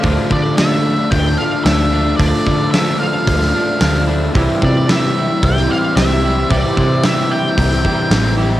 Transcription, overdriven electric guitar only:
\new Staff \with { instrumentName = "Overdriven electric guitar" } { \time 4/4 \key d \minor \tempo 4 = 111 <d a d' f'>8 <a d' f'>8 <d a d' f'>4 <d a d' f'>8 <a d' f'>8 <d a d' f'>8 <a d' f'>8 | <d a d' f'>8 <a d' f'>8 <d a d' f'>4 <d a d' f'>8 <a d' f'>8 <d a d' f'>8 <a d' f'>8 | <c e g c' e'>8 <g c' e'>8 <e g c' e'>4 <c e g c' e'>8 <g c' e'>8 <e g c' e'>8 <g c' e'>8 | <c e g c' e'>8 <g c' e'>8 <e g c' e'>4 <c e g c' e'>8 <g c' e'>8 <e g c' e'>8 <g c' e'>8 | }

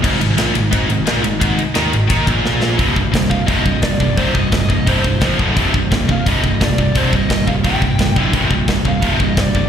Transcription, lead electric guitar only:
\new Staff \with { instrumentName = "Lead electric guitar" } { \time 4/4 \key c \minor \tempo 4 = 173 r1 | r1 | r4. f''8 ees''4 d''4 | c''8 ees''4 ees''8 c''4. r8 |
r4. f''8 ees''4 d''4 | c''8 ees''4 f''8 g''4. r8 | r4. f''8 ees''4 d''4 | }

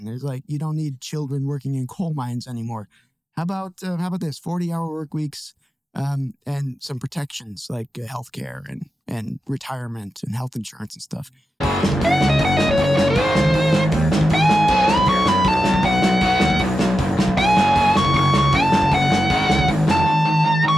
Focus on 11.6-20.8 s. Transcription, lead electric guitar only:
\new Staff \with { instrumentName = "Lead electric guitar" } { \time 4/4 \key gis \dorian \tempo 4 = 156 r4 \tuplet 3/2 { fis''4 dis''8 fis''8 dis''8 cis''8 cis''8 cis''8 bis'8~ } | bis'4. r4. gis''4~ | gis''8 b''8 cis'''8 b''8 a''4 fis''4~ | fis''4 r2 gis''4~ |
gis''8 cis'''8 cis'''8 cis'''8 a''4 fis''4~ | fis''4 r8 a''2 cis'''8 | }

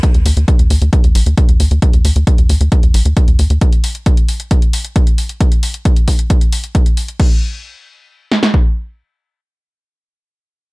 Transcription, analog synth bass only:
\new Staff \with { instrumentName = "Analog synth bass" } { \clef bass \time 4/4 \key ees \lydian \tempo 4 = 134 r16 ees,16 ees,16 ees,16 r16 ees,16 ees,16 ees,16 r16 ees,16 bes,,16 ees,16 r16 ees,16 ees,16 ees,16 | r16 ees,16 ees,16 ees,16 r16 ees,16 ees,16 ees,16 r16 ees,16 bes,,16 ees,16 r16 ees,16 ees,16 ees,16 | r1 | r1 |
r1 | r1 | }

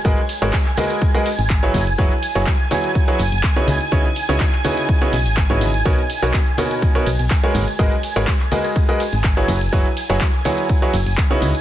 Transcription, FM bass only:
\new Staff \with { instrumentName = "FM bass" } { \clef bass \time 4/4 \key fis \mixolydian \tempo 4 = 124 gis,,16 r8 gis,,16 r4. r16 gis,,8. fis,,8 | fis,,16 r8 fis,,16 r4. fis,,16 fis,,16 r8 cis,16 r16 | cis,16 r8 cis,16 r4. b,,16 gis,,8 gis,,8. | b,,16 r8 b,,16 r4. b,,16 b,,16 r8 gis,,16 r16 |
gis,,16 r8 gis,,16 r4. r16 gis,,8. fis,,8 | fis,,16 r8 fis,,16 r4. fis,,16 fis,,16 r8 cis,16 r16 | }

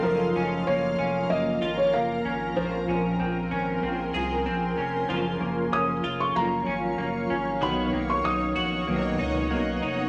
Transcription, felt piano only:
\new Staff \with { instrumentName = "Felt piano" } { \time 4/4 \key ges \lydian \tempo 4 = 95 bes'4 des''4 ees''8. des''16 f''4 | c''2. r4 | r4 ees'''8. des'''16 bes''2 | b''8. des'''16 dis'''2~ dis'''8 r8 | }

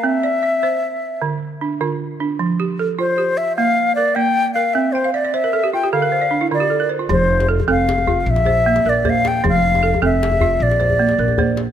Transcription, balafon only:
<<
  \new Staff \with { instrumentName = "Balafon" } { \time 12/8 \key f \major \tempo 4. = 102 bes'8 d''8 e''4. r4. d'8 f'4 d'8~ | d'8 g'8 a'4 g'4. r8 bes'8 d''4 bes'8~ | bes'8 g''16 f''16 e''16 d''8 bes'16 a'16 g'16 f'16 g'16 a'16 bes'16 c''16 d''16 d'16 e'16 f'16 g'16 a'16 bes'16 c''16 f'16~ | f'16 r8. a'8 a'4. r8 c''4 bes'8 c''4~ |
c''8 r8 a'8 a'4. r8 c''4 bes'8 c''4 | }
  \new Staff \with { instrumentName = "Balafon" } { \time 12/8 \key f \major c'4 r8 c''4 r8 d4 r8 d4 r8 | f4 r8 f'4 r8 bes4 r8 bes4 r8 | c'4 r8 c''4 r8 d4 r8 d4 r8 | f4 r8 c'4 f'8 r4 bes4 bes4 |
f4 r8 c'4 f'8 r4 bes4 bes4 | }
>>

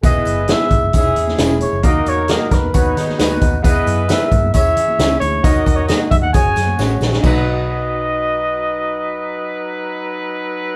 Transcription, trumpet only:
\new Staff \with { instrumentName = "Trumpet" } { \time 4/4 \key b \major \tempo 4 = 134 dis''4 e''4 e''4 r8 cis''8 | dis''8 cis''8 dis''8 b'2 r8 | dis''4 e''4 e''4. cis''8~ | cis''8 dis''16 cis''16 dis''8 e''16 fis''16 gis''4. r8 |
dis''1~ | dis''1 | }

